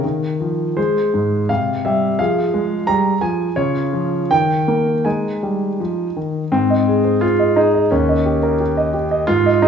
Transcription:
grand piano
0.04 D#3
0.41 F3
0.77 G#3 G#4 C5
1.14 G#2
1.49 C3 F5
1.85 G3 E5
2.19 F3 G#4 F5
2.54 G#3
2.87 G3 A#5
3.21 F3 G#5
3.56 C#3 F4 C#5
3.93 F3
4.31 D#3 G5
4.68 A#3
5.05 G#3 D#4 G#5
5.43 G3
5.80 F3
6.16 D#3
6.52 G#2 C4
6.70 D#5
6.88 G#4
7.05 C5
7.21 F4 G#4
7.39 D#5
7.56 D#4 G#4
7.75 D#5
7.91 D#2 C#4
8.09 D#5
8.26 G4
8.43 A#4
8.60 G4
8.77 D#5
8.94 G4
9.11 D#5
9.27 G#2 F4
9.46 D#5
9.62 D#4 G#4

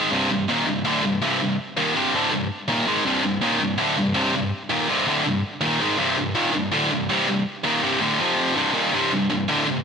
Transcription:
distorted electric guitar
Already playing: G#2 D#3 G#3
0.11 C2 G2 C3
0.30 C2 G2
0.49 D#2 A#2 D#3
0.67 C2 G2
0.85 D2 A2 D3
1.03 C2 G2
1.22 C2 G2 C3
1.41 C2 G2
1.77 D#2 A#2 D#3
1.95 C2 G2 C3
2.14 D2 A2 D3
2.32 C2 G2
2.68 D#2 A#2 D#3
2.87 G#2 D#3 G#3
3.05 C2 G2 C3
3.24 C2 G2
3.42 D#2 A#2 D#3
3.60 C2 G2
3.78 D2 A2 D3
3.98 C2 G2
4.14 C2 G2 C3
4.34 C2 G2
4.70 D#2 A#2 D#3
4.88 C2 G2 C3
5.07 D2 A2 D3
5.25 C2 G2
5.61 D#2 A#2 D#3
5.80 G#2 D#3 G#3
5.98 C2 G2 C3
6.18 C2 G2
6.35 D#2 A#2 D#3
6.53 C2 G2
6.72 D2 A2 D3
6.92 C2 G2
7.10 C2 G2 C3
7.29 C2 G2
7.64 D#2 A#2 D#3
7.83 C2 G2 C3
8.01 D2 A2 D3
8.20 F2 C3 F3
8.55 C2 G2 C3
8.74 D#2 A#2 D#3
8.93 C2 G2 C3
9.12 C2 G2
9.30 C2 G2
9.49 D2 A2 D3
9.67 C2 G2

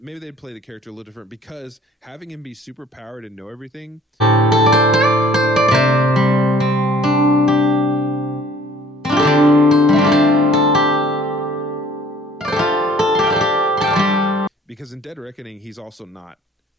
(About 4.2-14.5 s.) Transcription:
guzheng
Already playing: A2 D3 G4 A4 C5
4.52 A4
4.66 D5
4.72 C5
4.93 D5
5.34 C5
5.56 D5
5.68 C3 D5
5.74 C5
6.16 G3
6.60 C4
7.03 D4
7.48 G4
9.05 C4
9.09 D4 F4
9.17 G4 A4
9.23 D3 C5
9.27 D5
9.71 C5
9.89 G3
9.93 A3 C4
9.98 D4 F4
10.04 G4 A4
10.12 C5
10.53 A4
10.75 G4
12.41 D5 F5
12.48 C5
12.52 G4 A4
12.59 F4
12.99 A4
13.15 G4 C6
13.20 G5 A5
13.27 D5 F5
13.32 A4 C5
13.41 G4
13.77 A4 A5 C6
13.84 F5 G5
13.91 C5 D5
13.96 G3 G4 A4

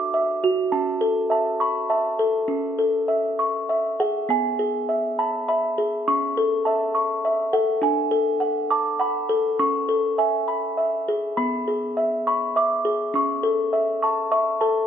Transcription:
music box
Already playing: D4 F#4 E5 A5 D6
0.14 E5
0.44 F#4
0.72 C#4 A5
1.01 A4
1.30 E5 A5
1.60 B5 C#6
1.90 E5 A5
2.19 A4
2.48 C#4
2.79 A4
3.08 E5
3.39 C#6
3.69 E5
4.00 G#4 F#5
4.29 B3 G#5
4.59 G#4
4.89 E5
5.19 A5 B5
5.49 E5 B5
5.78 G#4
6.08 C#4 C#6
6.37 A4
6.65 E5 A5
6.95 C#6
7.25 E5
7.53 A4 F#5
7.82 D4 G#5
8.11 A4
8.40 F#5
8.71 A5 D6
9.00 F#5 B5
9.29 A4
9.59 C#4 C#6
9.89 A4
10.18 E5 G#5
10.48 B5
10.78 E5
11.08 G#4
11.37 B3 B5
11.68 G#4
11.97 E5
12.27 B5 C#6
12.56 E5 D6
12.85 G#4
13.14 C#4 C#6
13.43 A4
13.73 E5
14.03 A5 C#6
14.32 E5 C#6
14.61 A4 A5

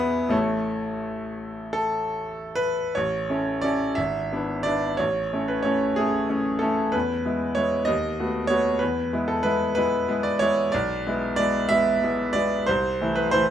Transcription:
grand piano
Already playing: E2 B3 E4 G#4 B4 D5
0.29 A1 A3 E4 A4 C#5
1.73 A4
2.56 B4
2.95 A1 C#5
3.30 C#4 E4 A4
3.62 C#4 E4 A4 D5
3.95 G#1 E5
4.33 B3 D4 E4
4.63 B3 D4 E4 D5
4.97 A1 C#5
5.33 A3 C#4 E4
5.48 B4
5.63 A3 C#4 E4 C#5
5.96 A3 C#4 E4 G#4
6.29 A3 C#4 E4
6.59 A3 C#4 E4 A4
6.92 E2 B4
7.25 G#3 B3 E4
7.55 G#3 B3 E4 C#5
7.85 D#2 D#5
8.20 A3 B3 F#4
8.47 A3 B3 F#4 C#5
8.79 E2 B4
9.13 G#3 B3 E4
9.28 A4
9.43 G#3 B3 E4 B4
9.75 G#3 B3 E4 B4
10.09 G#3 B3 E4
10.23 D5
10.39 G#3 B3 E4 C#5
10.72 B1 D5
11.06 G#3 B3 E4
11.36 G#3 B3 E4 D5
11.69 G#3 B3 E4 E5
12.02 G#3 B3 E4
12.33 G#3 B3 E4 D5
12.66 C2 C5
13.01 E3 A3 E4
13.15 B4
13.31 E3 A3 E4 C5

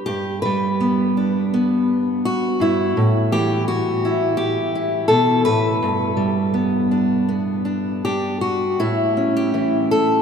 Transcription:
steel-string acoustic guitar
0.06 G2 G4
0.42 G3 B4
0.80 B3
1.17 D4
1.54 B3
2.25 F#4
2.60 G2 E4
2.97 A2
3.32 E3 G4
3.68 F#4
4.05 E4
4.37 G4
4.75 E4
5.08 B2 A4
5.45 A2 B4
5.83 G2
6.17 G3
6.54 B3
6.91 D4
7.29 B3
7.65 D4
8.05 D4 G4
8.41 F#4
8.80 A2 E4
9.17 C#4
9.37 G4
9.54 E3 E4
9.91 A4

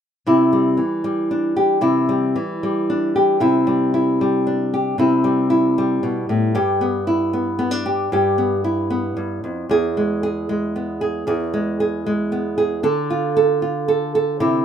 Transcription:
nylon-string guitar
0.27 C3 E4
0.53 G3
0.77 E3
1.04 G3
1.31 D4
1.57 G4
1.81 C3 E4
2.09 G3
2.36 E3
2.63 G3
2.90 D4
3.16 G4
3.40 C3 E4
3.67 G3
3.94 E4
4.21 G3
4.47 D4
4.74 G4
4.98 C3 E4
5.24 G3
5.50 E4
5.78 G3
6.03 B2
6.29 A2
6.55 G2 G4
6.81 B3
7.07 E4
7.33 B3
7.59 B3
7.71 D4
7.86 G4
8.12 G2 G4
8.38 B3
8.64 E4
8.90 B3
9.17 G2
9.44 F2
9.69 E2 G#4
9.97 G#3
10.23 G#4
10.49 G#3
10.76 B3
11.01 G#4
11.27 E2 G#4
11.54 G#3
11.80 G#4
12.06 G#3
12.32 B3
12.58 G#4
12.83 D3 A4
13.10 F4
13.37 A4
13.62 F4
13.88 A4
14.15 A4
14.40 C3 E4

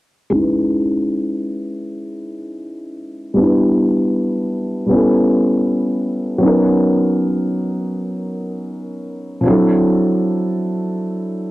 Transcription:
felt piano
0.30 G#3 C#4
0.35 D#4 E4
0.39 B4
3.34 G3 B3
3.38 D4 E4
3.43 B4
4.86 G3 B3
4.91 C#4 E4
4.96 A4
6.38 F#3 B3
6.43 C#4 D#4
6.47 A#4
9.41 F3 C4
9.46 F#3 D4 E4
9.50 A4

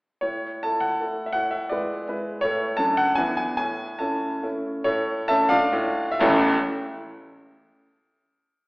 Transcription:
grand piano
0.21 A2 C#5
0.63 A3 E4 A4 A5
0.80 F#5
1.01 A3 E4 A4
1.26 E5
1.33 A2 F#5
1.51 E5
1.69 G#3 E4 B4 D5
2.08 G#3 E4 B4
2.41 A2 A3 E4 A4 C#5
2.77 F#2 A3 D4 A4 A5
2.97 F#5
3.15 E2 B3 D4 E4 G#5
3.37 G#5
3.57 A2 G#5
3.99 A3 C#4 E4 A5
4.43 A3 C#4 E4
4.84 A2 A4 C#5
5.28 A3 C#4 E4 E5 A5
5.49 A3 D4 F4 D5 F5
5.72 A2
6.12 E5
6.20 A1 E2 E3 A3 C#4 E4 A5

